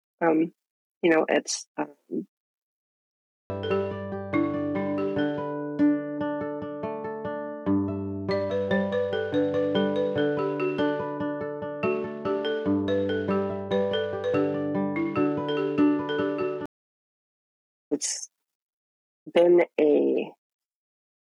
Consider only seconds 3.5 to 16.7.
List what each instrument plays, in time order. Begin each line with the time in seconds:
Already playing: kora G2 G3 A3 D4 E4 G4, balafon B4
3.50 kora E5
3.63 balafon A4
3.70 kora G3, balafon G4
3.91 kora D5
4.12 kora G4
4.33 kora D3, balafon E4
4.54 kora D5
4.75 kora G3, balafon D4
4.98 balafon G4
5.16 kora D3, balafon A4
5.38 kora B4
5.79 kora D4
6.21 kora D4
6.41 kora A4
6.62 kora D4
6.83 kora A3
7.04 kora A4
7.25 kora D4
7.66 kora G2
7.88 kora E5
8.29 kora G3 G4, balafon D5
8.50 balafon B4, kora E5
8.71 kora G3, balafon C5
8.92 balafon B4, kora D5
9.12 kora G4, balafon A4
9.32 kora D3, balafon B4
9.54 balafon B4, kora D5
9.75 kora G3, balafon A4
9.96 balafon B4
10.16 kora D3, balafon A4
10.37 balafon G4, kora B4
10.60 balafon F#4
10.78 kora D4, balafon A4
10.99 kora B4
11.20 kora D4
11.41 kora A4
11.62 kora D4
11.83 kora A3, balafon F#4
12.04 kora A4
12.25 kora D4, balafon G4
12.45 balafon A4
12.66 kora G2
12.88 balafon B4, kora E5
13.09 balafon A4
13.28 kora G3 G4, balafon G4
13.50 kora E5
13.71 kora G3, balafon B4
13.91 balafon A4, kora D5
14.13 kora G4
14.24 balafon B4
14.33 kora D3, balafon G4
14.54 kora D5
14.75 kora G3
14.96 balafon E4
15.16 kora D3, balafon F#4
15.37 kora B4
15.49 balafon A4
15.57 balafon G4
15.78 kora D4, balafon F#4
15.99 kora B4
16.09 balafon A4
16.19 kora D4, balafon G4
16.39 balafon F#4, kora A4
16.61 kora D4